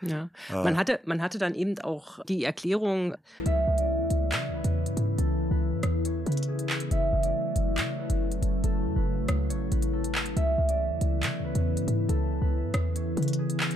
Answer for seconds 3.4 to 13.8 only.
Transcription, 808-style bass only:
\new Staff \with { instrumentName = "808-style bass" } { \clef bass \time 4/4 \key cis \phrygian \tempo 4 = 139 cis,8 cis,8. e,16 cis,8 cis16. cis,16. e,8 gis,16 gis,8 | cis,8. cis,8 gis,16 e,4 cis4. | fis,,8 fis,,8 r8 fis,,8 cis8. fis,,8. fis,,8 | fis,,8 fis,16 fis,,8 gis,,16 cis,8 gis,,8 a,,4. |
cis,8 cis,8. e,16 cis,8 cis16. cis,16. e,8 gis,16 gis,8 | cis,8. cis,8 gis,16 e,4 cis4. | }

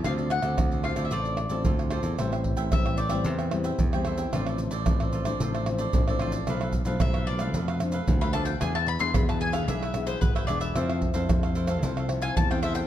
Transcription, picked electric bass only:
\new Staff \with { instrumentName = "Picked electric bass" } { \clef bass \time 4/4 \key d \minor \tempo 4 = 112 d,8. d,16 d,8. d,16 a,,8. a,,16 d,8. e,16 | \key a \minor a,,8. a,,16 a,,4 e,4 e,4 | a,,8. a,,16 r4 a,,4 a,,4 | b,,8. b,,16 b,,4 f,4 d,4 |
e,8. e,16 e,4 b,,4 gis,,8 e,,8 | f,8. f,16 f,4 c,4 e,4 | }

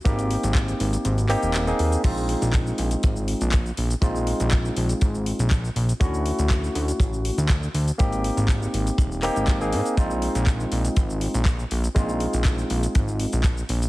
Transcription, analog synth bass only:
\new Staff \with { instrumentName = "Analog synth bass" } { \clef bass \time 4/4 \key aes \lydian \tempo 4 = 121 aes,,8 r16 aes,,8 r16 aes,,16 r16 aes,,8 r16 ees,,8 r16 ees,16 r16 | bes,,8 r16 bes,,8 r16 bes,,16 r16 aes,,8 r16 bes,,8 r16 bes,,16 r16 | bes,,8 r16 bes,,8 r16 bes,,16 r16 aes,,8 r16 bes,,8 r16 bes,,16 r16 | d,8 r16 d,8 r16 d,16 r16 a,,8 r16 d,8 r16 d,16 r16 |
aes,,8 r16 aes,,8 r16 aes,,16 r16 ees,,8 r16 aes,,8. aes,16 r16 | bes,,8 r16 bes,,8 r16 bes,,16 r16 aes,,8 r16 bes,,8 r16 bes,,16 r16 | bes,,8 r16 bes,,8 r16 bes,,16 r16 aes,,8 r16 bes,,8 r16 bes,,16 r16 | }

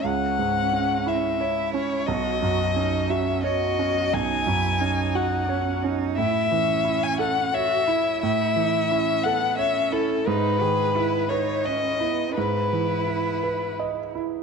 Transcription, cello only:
\new Staff \with { instrumentName = "Cello" } { \time 3/4 \key e \major \tempo 4 = 88 cis'2 e'4 | fis'8 fis'8 dis'8 cis'8 fis'4 | dis'8 e'8 dis'4 cis'8 dis'8 | e'8 cis'4. fis'8 e'8~ |
e'4 cis'8 b8 cis'4 | dis'8 gis'8 e'8 dis'8 cis'8 b8 | e'2~ e'8 r8 | }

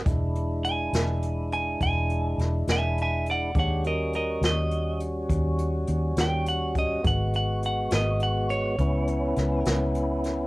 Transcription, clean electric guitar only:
\new Staff \with { instrumentName = "Clean electric guitar" } { \time 12/8 \key e \lydian \tempo 4. = 69 r4 gis''4. gis''8 gis''4 r8 <e'' gis''>8 <e'' gis''>8 <d'' fis''>8 | <cis'' fis''>8 <ais' dis''>8 <ais' dis''>8 dis''4 r2 g''8 fis''8 dis''8 | fis''8 fis''8 fis''8 dis''8 fis''8 cis''2 r4. | }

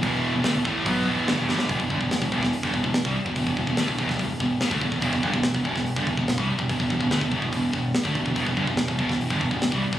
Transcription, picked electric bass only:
\new Staff \with { instrumentName = "Picked electric bass" } { \clef bass \time 4/4 \key e \minor \tempo 4 = 144 e,,8. e,,16 d,16 e,,16 a,,8 b,,8 e,,8 g,,16 e,,16 g,,8 | e,,16 e,,16 g,,16 e,,8 e,,16 e,,16 e,,8 g,,16 e,,16 e,,8 c,16 r16 e,,16 | e,,16 e,,16 e,,16 e,,16 d,16 e,,16 e,,16 e,,16 e,,8 e,,8 r16 d,16 e,,16 e,,16 | e,,16 e,,16 g,,16 e,,8 e,,16 e,,16 e,,8 g,,16 e,,16 e,,8 c,16 r16 e,,16 |
e,,16 e,,16 e,,16 e,,16 d,16 e,,16 e,,16 e,,16 e,,8 e,,8 r16 d,16 e,,16 e,,16 | e,,16 e,,16 g,,16 e,,8 e,,16 e,,16 e,,8 g,,16 e,,16 e,,8 c,16 r16 e,,16 | }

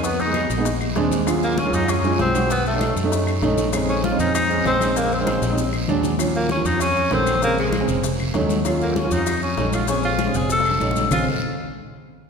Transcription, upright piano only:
\new Staff \with { instrumentName = "Upright piano" } { \time 4/4 \key bes \minor \tempo 4 = 195 r8. <aes ces' ees'>8. r16 <aes ces' ees'>16 r4 <aes c' d'>8. r16 | <ges aes des' f'>4 r16 <ges aes des' f'>8. r8 <ges aes des' f'>8. r16 <ges aes des' ges'>8 | r8. <a cis' dis'>8. r16 <a cis' dis'>8. r8 <a cis' dis'>8. r16 | <aes c' des' ees'>4 r16 <aes c' des' ees'>8. r8 <aes c' des' ees'>8. r16 <aes c' des' ees'>8~ |
<aes c' des' ees'>8 r16 <aes c' des' ees'>8. r16 <aes c' des' ees'>16 r4 <fis aes d'>8. r16 | <f ges des'>4 r16 <f ges des'>8. r4 <ees ges a des'>8. r16 | <des aes c'>4 r16 <des aes c'>8. r4 <ges a des' ees'>8. r16 | <ges des' f'>4 r16 <ges des' f'>8. r4 <ges a des' ees'>8. r16 |
<aes c' des'>4 r16 <aes c' des'>8. r4 <ges a des' ees'>8. r16 | <des aes c'>8 r2. r8 | }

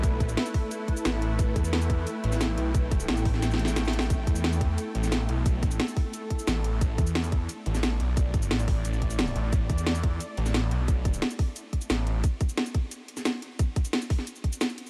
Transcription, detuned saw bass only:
\new Staff \with { instrumentName = "Detuned saw bass" } { \clef bass \time 4/4 \key c \major \tempo 4 = 177 b,,4 r2 a,,4 | a,,8 e,4. r8 a,,4 b,,8~ | b,,4 a,,4 a,,4 a,,4 | a,,8 e,4. r8 a,,4 b,,8~ |
b,,4 r2 a,,4 | a,,8 e,4. r8 a,,4 b,,8~ | b,,4 a,,4 a,,4. a,,8 | a,,8 e,4. r8 a,,4 b,,8~ |
b,,4 r2 a,,4 | r1 | r1 | }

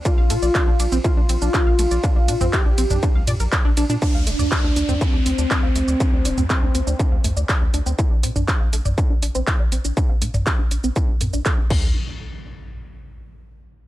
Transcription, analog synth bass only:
\new Staff \with { instrumentName = "Analog synth bass" } { \clef bass \time 4/4 \key d \minor \tempo 4 = 121 r16 bes,,16 bes,16 bes,,16 r16 bes,,16 bes,,16 bes,,16 r16 bes,,16 bes,,16 bes,,16 r16 bes,,16 bes,,16 bes,,16 | r16 bes,,16 bes,16 bes,,16 r16 bes,,16 bes,,16 bes,,16 r16 c,16 bes,16 bes,,16 r16 bes,,16 bes,,16 bes,16 | r16 d,16 d,,16 d,16 r16 d,16 d,16 d,16 r16 d,16 d,16 d,16 r16 d,16 d,16 d,16 | r16 d,16 d,,16 d,16 r16 d,16 d,16 d,16 r16 d,16 d,16 d,16 r16 d,16 d,16 d,16 |
r16 bes,,16 bes,16 bes,,16 r16 bes,,16 bes,,16 bes,,16 r16 bes,,16 bes,,16 bes,,16 r16 bes,,16 bes,,16 bes,,16 | r16 bes,,16 bes,16 bes,,16 r16 bes,,16 bes,,16 bes,,16 r16 bes,,16 bes,16 bes,,16 r16 bes,,16 d,8 | r1 | }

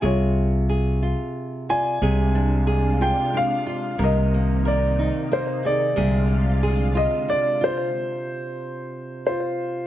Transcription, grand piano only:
\new Staff \with { instrumentName = "Grand piano" } { \time 3/4 \key c \minor \tempo 4 = 91 << { des''4. r4 aes''8~ | aes''4. g''8 f''4 | ees''4 d''4 c''8 d''8~ | d''4. ees''8 d''8 c''8~ |
c''2 c''4 | } \\ { f'4. r4 d''8~ | d''4. r4. | bes'4. r4 aes'8~ | aes'4. r4 f'8~ |
f'2 f'4 | } >> }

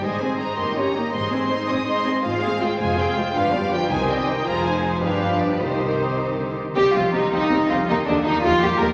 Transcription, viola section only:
\new Staff \with { instrumentName = "Viola section" } { \time 6/8 \key aes \lydian \tempo 4. = 108 << { ees'8 c'8 ees'8 ees'8 g'8 ees'8 | ees'8 c'8 ees'8 c'8 ees'8 c'8 | \key c \minor f'8 aes'8 f'8 f'8 aes'8 f'8 | d'8 b8 d'8 ees'8 c'8 ees'8 |
f'8. ees'8. d'4. | ees'2~ ees'8 r8 | g'8 g'8 g'8 g'8 g'8 g'8 | g'8 g'8 g'8 g'8 g'8 g'8 | } \\ { aes8 c'8 aes8 bes8 des'8 bes8 | aes8 c'8 aes8 c'8 aes8 c'8 | aes8 c'8 aes8 aes8 c'8 aes8 | f8 g8 f8 ees8 g8 ees8 |
f4. f4. | ees2~ ees8 r8 | c'8 c'8 c'8 c'8 c'8 c'8 | bes8 bes8 bes8 bes8 bes8 bes8 | } >> }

